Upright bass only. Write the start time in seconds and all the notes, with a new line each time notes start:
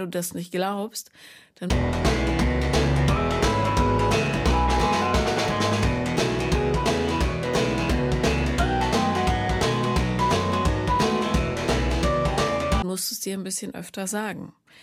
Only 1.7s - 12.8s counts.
1.70 E1
2.05 B1
2.39 C#2
2.74 C#2
3.08 E1
3.43 G#1
3.77 G#1
4.11 C#2
4.34 A1
4.46 B1
4.80 F#2
5.14 A2
5.48 G#2
5.83 E1
6.17 B1
6.52 C#2
6.86 E2
7.20 E1
7.55 B1
7.89 C#2
8.24 C#2
8.58 B1
8.93 F#2
9.27 G#2
9.61 B2
9.96 B1
10.31 F#2
10.65 G#2
11.00 D#2
11.34 E1
11.69 B1
12.03 C#2
12.38 E2
12.72 A1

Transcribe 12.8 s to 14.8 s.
musst du es dir ein bisschen öfter sagen.